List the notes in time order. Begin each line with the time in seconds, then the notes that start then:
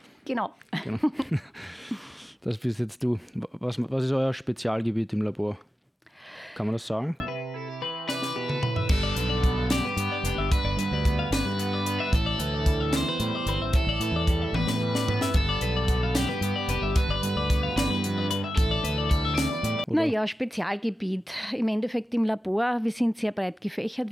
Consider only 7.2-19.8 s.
7.27 C3 B4
7.54 E4 A4
7.68 G4
7.82 E3 C4 B4
8.08 C3 B4 D5, snare
8.22 snare
8.36 B2 G4
8.49 A4, mid tom
8.62 A2 B4, mid tom
8.76 E5, floor tom
8.89 G1 G2 A4, kick, crash
9.03 D5
9.16 B1 D3 B4, closed hi-hat
9.30 D5
9.44 B3, kick, closed hi-hat
9.58 F5
9.70 G2 G4 D5, snare, closed hi-hat
9.85 B4
9.97 G2 B3, closed hi-hat
10.12 D5
10.24 F1 D4 B4, closed hi-hat
10.38 G1 E5
10.52 G2 B4, kick, closed hi-hat
10.64 G1 D5
10.77 G2 D3 B4, closed hi-hat
10.91 D2 D5
11.05 B3, kick, closed hi-hat
11.19 F5
11.31 G1 G2 B4 D5, snare, closed hi-hat
11.45 G2 B4
11.59 B3, closed hi-hat
11.73 D5
11.86 B3 B4, closed hi-hat
11.99 D4 E5
12.11 A1 A2 A4, kick, closed hi-hat
12.26 D5
12.39 D2 E3 B4, closed hi-hat
12.54 D5
12.66 G3, kick, closed hi-hat
12.80 E5
12.93 E2 C5 D5, snare, closed hi-hat
13.09 B4
13.20 A2 G3, closed hi-hat
13.35 D5
13.46 G1 C4 B4, closed hi-hat
13.60 A1 E5
13.73 A2 A4, kick, closed hi-hat
13.87 A1 D5
13.99 A2 E3 B4, closed hi-hat
14.12 E2
14.16 D5
14.27 G3, kick, closed hi-hat
14.42 E5
14.53 A1 E2 B4 D5, high tom
14.67 A2 B4, snare
14.81 G3
14.95 D5, snare
15.08 B3 B4, floor tom
15.21 E5, snare
15.34 G1 G2 A4, kick, closed hi-hat
15.49 D5
15.61 B1 D3 B4, closed hi-hat
15.76 D5
15.88 B3, kick, closed hi-hat
16.03 F5
16.15 G2 G4 D5, snare, closed hi-hat
16.29 B4
16.41 G2 B3, closed hi-hat
16.56 D5
16.68 F1 D4 B4, closed hi-hat
16.81 G1 E5
16.96 G2 B4, kick, closed hi-hat
17.09 G1 D5
17.22 G2 D3 B4, closed hi-hat
17.36 D2 D5
17.50 B3, kick, closed hi-hat
17.63 F5
17.76 G1 E2 B4 D5, snare, closed hi-hat
17.89 G2 B4
18.04 F2, closed hi-hat
18.18 D5
18.31 G2 B4, closed hi-hat
18.44 E5
18.56 A1 A2 A4, kick, closed hi-hat
18.71 D5
18.84 D2 E3 B4, closed hi-hat
18.98 D5
19.10 G3 A4, kick, closed hi-hat
19.25 E5
19.35 E2 D5, snare, closed hi-hat
19.52 B4
19.63 A2 G3, closed hi-hat
19.79 D5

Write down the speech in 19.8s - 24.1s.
Naja, Spezialgebiet. Im Endeffekt im Labor, wir sind sehr breit gefächert.